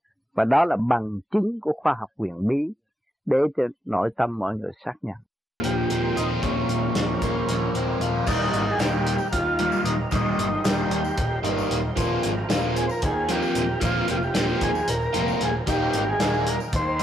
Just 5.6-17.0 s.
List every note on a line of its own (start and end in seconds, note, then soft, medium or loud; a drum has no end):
5.60 5.83 D#1 medium
5.60 5.90 A#2 medium
5.60 6.94 F3 medium
5.60 6.69 A#3 medium
5.60 8.23 F4 medium
5.60 8.23 A#4 soft
5.60 8.23 C5 soft
5.60 8.23 A#5 medium
5.60 closed hi-hat medium
5.65 5.91 G4 loud
5.90 6.10 D#1 medium
5.90 7.22 C4 medium
5.90 6.18 G4 medium
5.90 closed hi-hat medium
6.16 6.36 D#1 medium
6.16 6.29 D#4 medium
6.16 7.48 F4 medium
6.16 closed hi-hat medium
6.43 6.63 D#1 medium
6.43 7.75 A#2 medium
6.43 7.70 C#4 medium
6.43 kick loud
6.43 closed hi-hat medium
6.67 6.88 D#1 medium
6.67 closed hi-hat medium
6.95 7.15 D#1 medium
6.95 7.48 F3 medium
6.95 snare loud
6.95 closed hi-hat medium
7.22 7.42 D#1 medium
7.22 8.27 A#3 medium
7.22 kick medium
7.22 closed hi-hat medium
7.47 7.67 D#1 medium
7.47 8.27 F3 medium
7.47 snare soft
7.47 closed hi-hat medium
7.73 7.93 D#1 medium
7.73 8.27 C4 medium
7.73 closed hi-hat medium
8.00 8.20 D#1 medium
8.00 8.27 F4 medium
8.00 closed hi-hat medium
8.26 8.46 D#1 medium
8.26 8.62 D#3 medium
8.26 8.62 G3 medium
8.26 8.62 A#3 medium
8.26 8.75 D#4 medium
8.26 8.62 D#4 loud
8.26 11.92 G4 medium
8.26 11.92 A#4 medium
8.26 11.92 D#5 medium
8.26 10.09 A#5 medium
8.26 kick loud
8.26 crash loud
8.26 tambourine loud
8.53 8.71 G#1 medium
8.53 closed hi-hat medium
8.71 8.79 G#4 medium
8.78 9.16 D#1 medium
8.78 9.14 D#3 medium
8.78 9.15 G3 medium
8.78 9.15 A#3 medium
8.78 9.15 D#4 medium
8.78 9.28 G4 loud
8.78 snare loud
8.78 closed hi-hat medium
8.78 tambourine loud
9.07 closed hi-hat medium
9.18 tambourine medium
9.32 9.70 D#2 medium
9.32 9.81 F4 loud
9.32 kick loud
9.32 closed hi-hat loud
9.59 9.94 D#3 medium
9.59 9.94 G3 medium
9.59 9.94 A#3 medium
9.59 9.94 D#4 medium
9.59 closed hi-hat medium
9.72 tambourine medium
9.84 10.03 D#1 medium
9.84 9.97 D#4 medium
9.84 closed hi-hat medium
10.11 10.31 D#1 medium
10.11 10.46 D#3 medium
10.11 10.46 G3 loud
10.11 10.46 A#3 medium
10.11 10.66 D#4 medium
10.11 10.47 D#4 loud
10.11 11.94 C6 medium
10.11 kick loud
10.11 closed hi-hat medium
10.11 tambourine loud
10.38 10.57 G1 medium
10.38 closed hi-hat medium
10.64 10.83 D#1 medium
10.64 10.99 D#3 medium
10.64 10.99 G3 medium
10.64 10.99 A#3 medium
10.64 10.99 D#4 medium
10.64 11.39 G4 medium
10.64 snare loud
10.64 closed hi-hat loud
10.64 tambourine loud
10.78 tambourine soft
10.90 11.09 D#2 loud
10.90 closed hi-hat medium
11.04 tambourine medium
11.18 11.36 D#1 medium
11.18 kick loud
11.18 closed hi-hat medium
11.44 11.62 G1 medium
11.44 11.79 D#3 medium
11.44 11.78 G3 medium
11.44 11.78 A#3 medium
11.44 11.78 D#4 medium
11.44 closed hi-hat medium
11.58 tambourine medium
11.70 11.89 D#1 medium
11.70 closed hi-hat medium
11.95 12.15 D#1 loud
11.95 12.31 F3 loud
11.95 12.31 A#3 loud
11.95 12.31 C4 loud
11.95 15.62 F4 medium
11.95 12.31 F4 loud
11.95 15.62 A#4 medium
11.95 15.62 C5 medium
11.95 17.03 A#5 medium
11.95 kick medium
11.95 closed hi-hat medium
11.95 tambourine medium
12.23 12.42 G#1 medium
12.23 closed hi-hat medium
12.49 12.88 D#1 medium
12.49 12.83 F3 medium
12.49 12.84 A#3 medium
12.49 12.84 C4 medium
12.49 12.84 F4 medium
12.49 snare loud
12.49 closed hi-hat medium
12.49 tambourine loud
12.63 tambourine soft
12.76 12.86 G#4 medium
12.76 closed hi-hat medium
12.88 13.04 A#4 medium
12.88 12.90 C5 medium
12.88 tambourine medium
13.02 13.40 D#2 medium
13.02 13.30 G#4 medium
13.02 kick loud
13.02 closed hi-hat medium
13.29 13.64 F3 medium
13.29 13.63 A#3 medium
13.29 13.63 C4 medium
13.29 13.63 F4 medium
13.29 13.79 G4 medium
13.29 snare soft
13.29 closed hi-hat medium
13.42 tambourine medium
13.55 13.74 D#1 medium
13.55 closed hi-hat medium
13.81 14.00 D#1 medium
13.81 14.16 F3 loud
13.81 14.16 A#3 loud
13.81 14.16 C4 loud
13.81 14.16 F4 loud
13.81 14.08 F4 medium
13.81 kick loud
13.81 closed hi-hat medium
13.81 tambourine medium
14.08 14.27 F1 medium
14.08 14.17 G4 loud
14.08 closed hi-hat medium
14.17 14.23 F4 medium
14.23 14.63 G4 medium
14.23 tambourine soft
14.35 14.53 D#1 medium
14.35 14.69 F3 medium
14.35 14.69 A#3 medium
14.35 14.69 C4 medium
14.35 14.69 F4 loud
14.35 snare loud
14.35 closed hi-hat medium
14.35 tambourine medium
14.49 tambourine soft
14.61 14.80 D#2 medium
14.61 14.89 G#4 medium
14.61 kick medium
14.61 closed hi-hat medium
14.75 tambourine medium
14.88 15.06 D#1 medium
14.88 15.42 A#4 medium
14.88 closed hi-hat loud
15.02 tambourine soft
15.14 15.32 F1 medium
15.14 15.49 F3 medium
15.14 15.49 A#3 medium
15.14 15.48 C4 medium
15.14 15.48 F4 medium
15.14 closed hi-hat medium
15.28 tambourine medium
15.41 15.59 D#1 medium
15.41 15.54 G#4 medium
15.41 snare soft
15.41 closed hi-hat medium
15.66 15.86 D#1 loud
15.66 16.01 D#3 medium
15.66 16.01 G3 medium
15.66 16.02 A#3 loud
15.66 16.02 D#4 loud
15.66 16.09 G4 loud
15.66 17.03 A#4 medium
15.66 17.03 D#5 medium
15.66 17.03 G5 medium
15.66 kick loud
15.66 closed hi-hat loud
15.66 tambourine medium
15.93 16.12 G#1 medium
15.93 closed hi-hat medium
16.09 16.48 G#4 medium
16.19 16.56 D#1 medium
16.19 16.54 D#3 medium
16.19 16.54 G3 medium
16.19 16.54 A#3 medium
16.19 16.54 D#4 medium
16.19 snare loud
16.19 closed hi-hat medium
16.19 tambourine loud
16.34 tambourine soft
16.47 16.61 A#4 medium
16.47 closed hi-hat medium
16.60 tambourine medium
16.73 17.03 D#2 medium
16.73 17.03 C5 loud
16.73 kick loud
16.73 closed hi-hat medium
16.73 tambourine soft
16.99 17.03 D#4 medium
16.99 closed hi-hat medium